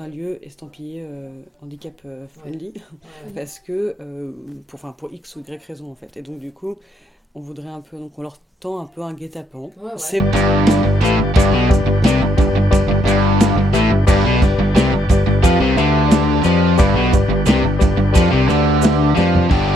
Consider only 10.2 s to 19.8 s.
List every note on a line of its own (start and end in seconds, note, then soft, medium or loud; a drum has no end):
10.20 10.33 G1 medium
10.20 10.34 G2 medium
10.20 11.33 B4 medium
10.20 11.33 D5 medium
10.20 11.33 G5 medium
10.33 10.81 G1 loud
10.33 10.85 G2 loud
10.33 10.62 G4 medium
10.33 10.62 B4 medium
10.33 10.62 D5 medium
10.33 ride medium
10.33 shaker medium
10.67 10.96 G4 medium
10.67 10.96 B4 medium
10.67 10.96 D5 medium
10.67 snare loud
10.67 ride loud
10.67 shaker loud
10.85 11.01 G1 medium
10.85 11.02 G2 medium
11.01 11.17 A1 medium
11.01 11.19 A2 loud
11.01 11.30 G4 medium
11.01 11.30 B4 medium
11.01 11.31 F5 medium
11.01 ride medium
11.01 shaker medium
11.17 11.34 G1 medium
11.17 11.36 G2 medium
11.36 11.50 G1 medium
11.36 11.52 G2 loud
11.36 14.06 D4 medium
11.36 11.64 G4 loud
11.36 11.64 B4 loud
11.36 14.05 B4 medium
11.36 11.64 D5 loud
11.36 14.06 G5 medium
11.36 kick loud
11.36 ride loud
11.36 shaker loud
11.51 11.68 B1 medium
11.51 11.69 B2 loud
11.69 11.84 G1 medium
11.69 11.87 G2 medium
11.69 11.97 G4 medium
11.69 11.97 B4 medium
11.69 11.97 D5 medium
11.69 kick medium
11.69 ride medium
11.73 shaker medium
11.85 12.02 G1 medium
11.85 12.05 G2 medium
12.02 12.19 C2 medium
12.02 12.21 C3 loud
12.02 12.31 G4 medium
12.02 12.32 B4 medium
12.02 12.32 D5 medium
12.02 snare loud
12.02 ride loud
12.07 shaker medium
12.20 12.36 G1 medium
12.20 12.39 G2 medium
12.37 12.53 G1 medium
12.37 12.56 G2 medium
12.37 12.65 G4 medium
12.37 12.65 B4 medium
12.37 12.65 D5 medium
12.37 kick medium
12.37 ride medium
12.37 shaker medium
12.53 12.70 G1 medium
12.57 12.73 G2 medium
12.71 12.86 G1 medium
12.71 12.90 G2 medium
12.71 12.99 G4 loud
12.71 12.98 B4 medium
12.71 12.99 D5 loud
12.71 kick medium
12.71 ride loud
12.71 shaker loud
12.86 13.03 G1 medium
12.92 13.06 G2 medium
13.04 13.52 G1 loud
13.04 13.56 G2 loud
13.04 13.32 G4 medium
13.04 13.33 B4 medium
13.04 13.32 D5 medium
13.04 ride medium
13.08 shaker medium
13.40 13.67 G4 medium
13.40 13.67 B4 medium
13.40 13.67 F5 loud
13.40 snare loud
13.40 ride loud
13.40 shaker loud
13.55 13.72 G1 medium
13.55 13.74 G2 medium
13.72 13.89 A1 medium
13.72 13.90 A2 loud
13.72 14.01 G4 medium
13.72 14.01 B4 medium
13.72 14.01 E5 medium
13.72 ride medium
13.72 shaker medium
13.90 14.06 G1 medium
13.90 14.07 G2 medium
14.07 14.24 G1 medium
14.07 14.24 G2 loud
14.07 14.34 G4 loud
14.07 14.34 B4 loud
14.07 16.77 B4 medium
14.07 14.34 D5 loud
14.07 16.78 D5 medium
14.07 16.77 G5 medium
14.07 kick loud
14.07 crash loud
14.07 shaker loud
14.24 14.40 B1 medium
14.24 14.41 B2 loud
14.42 14.57 G1 medium
14.42 14.59 G2 medium
14.42 14.69 G4 medium
14.42 14.69 B4 medium
14.42 14.69 D5 loud
14.42 kick medium
14.42 ride medium
14.42 shaker medium
14.58 14.74 G1 medium
14.58 14.76 G2 medium
14.75 14.91 C2 medium
14.75 14.92 C3 loud
14.75 15.03 G4 medium
14.75 15.03 B4 medium
14.75 15.03 D5 medium
14.75 snare loud
14.75 ride medium
14.75 shaker medium
14.92 15.08 G1 medium
14.92 15.09 G2 medium
15.09 15.25 G1 medium
15.09 15.27 G2 medium
15.09 15.37 G4 medium
15.09 15.37 B4 medium
15.09 15.37 D5 medium
15.09 kick medium
15.09 ride medium
15.09 shaker medium
15.27 15.42 G1 medium
15.27 15.44 G2 medium
15.43 15.59 F2 medium
15.43 15.59 F3 loud
15.43 15.70 G4 loud
15.43 15.71 B4 loud
15.43 15.70 F5 loud
15.43 kick medium
15.43 ride medium
15.43 shaker loud
15.60 15.76 C2 loud
15.60 15.76 C3 loud
15.76 16.41 D2 loud
15.76 16.44 D3 loud
15.76 16.04 G4 medium
15.76 16.04 B4 medium
15.76 16.04 E5 loud
15.76 ride medium
15.76 shaker medium
16.09 16.37 G4 medium
16.09 16.37 B4 medium
16.09 16.37 D5 medium
16.09 snare loud
16.09 ride loud
16.09 shaker medium
16.44 16.76 F2 medium
16.44 16.77 F3 loud
16.44 16.72 G4 medium
16.44 16.72 B4 medium
16.44 16.72 D5 medium
16.44 ride medium
16.44 shaker medium
16.78 16.94 G1 medium
16.78 16.95 G2 loud
16.78 19.48 D4 medium
16.78 17.06 G4 loud
16.78 19.47 B4 medium
16.78 17.06 B4 loud
16.78 17.06 D5 loud
16.78 19.47 G5 medium
16.78 kick loud
16.78 ride loud
16.78 shaker medium
16.94 17.11 B1 loud
16.94 17.12 B2 loud
17.12 17.28 G1 medium
17.12 17.28 G2 medium
17.12 17.40 G4 medium
17.12 17.40 B4 medium
17.12 17.41 D5 medium
17.12 kick medium
17.12 ride medium
17.12 shaker medium
17.28 17.45 G1 medium
17.28 17.46 G2 medium
17.45 17.62 C2 loud
17.45 17.63 C3 loud
17.45 17.73 G4 medium
17.45 17.74 B4 medium
17.45 17.74 D5 medium
17.45 snare loud
17.45 ride loud
17.45 shaker medium
17.63 17.79 G1 medium
17.63 17.80 G2 medium
17.79 17.97 G1 medium
17.79 17.96 G2 medium
17.79 18.07 G4 medium
17.79 18.07 B4 medium
17.79 18.07 D5 medium
17.79 kick medium
17.79 ride medium
17.79 shaker medium
17.97 18.13 G1 medium
17.97 18.14 G2 medium
18.13 18.31 F2 medium
18.13 18.30 F3 loud
18.13 18.41 G4 loud
18.13 18.41 B4 medium
18.13 18.41 D5 loud
18.13 kick medium
18.13 shaker loud
18.17 ride loud
18.31 18.48 C2 medium
18.31 18.49 C3 loud
18.48 19.13 D2 loud
18.48 19.15 D3 loud
18.48 18.75 G4 medium
18.48 18.76 B4 medium
18.48 18.76 D5 medium
18.48 ride medium
18.48 shaker medium
18.82 19.10 G4 medium
18.82 19.10 B4 medium
18.82 19.10 E5 medium
18.82 snare loud
18.82 ride loud
18.82 shaker medium
19.15 19.49 F2 medium
19.15 19.49 F3 loud
19.15 19.44 G4 medium
19.15 19.45 B4 medium
19.15 19.45 D5 medium
19.15 snare medium
19.15 shaker medium
19.35 floor tom medium
19.50 19.75 G1 medium
19.50 19.75 G2 medium
19.50 19.75 D3 loud
19.50 19.75 G3 medium
19.50 19.75 B3 medium
19.50 19.75 D4 medium
19.50 19.75 G4 medium
19.50 kick loud
19.50 crash medium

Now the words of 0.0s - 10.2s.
un lieu estampillé euh, handicap euh, friendly, parce que, pour, enfin, pour X ou Y raison, en fait. Et donc, du coup, on voudrait un peu, donc on leur tend un peu un guet-apens, c'est